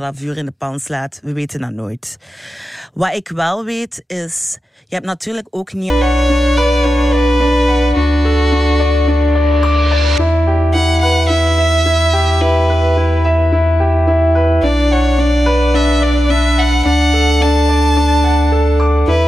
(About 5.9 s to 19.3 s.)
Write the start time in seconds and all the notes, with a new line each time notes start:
Already playing: B1 D4 B4
6.02 C#5 F#5
6.30 D4
6.57 B4 D5
6.84 D4 C#5
7.12 B4 D5
7.40 D4
7.68 F#5
7.96 D2 D4 F#4
8.25 A4
8.52 D4
8.80 D5
9.07 D4, reverse cymbal
9.35 D5
9.63 D6
9.91 D5
10.18 E2 E4
10.47 G4
10.74 E4 F#5
11.01 B4 F#5
11.29 E4 E5
11.58 E5
11.86 E4
12.13 G4
12.41 E4 B4
12.70 B4
12.97 E4
13.25 E5
13.52 E4
13.80 G4
14.07 E4
14.35 B4
14.62 B1 D4 D5
14.91 C#5 F#5
15.18 D4 D5
15.46 B4
15.74 D4 E5
16.02 D5
16.30 D4 E5
16.58 F#5
16.85 D2 D4 F#5
17.13 A4
17.41 D4 A5
17.69 D5
17.97 D4
18.24 F#5
18.52 A4
18.80 D6
19.07 E2 E4 B4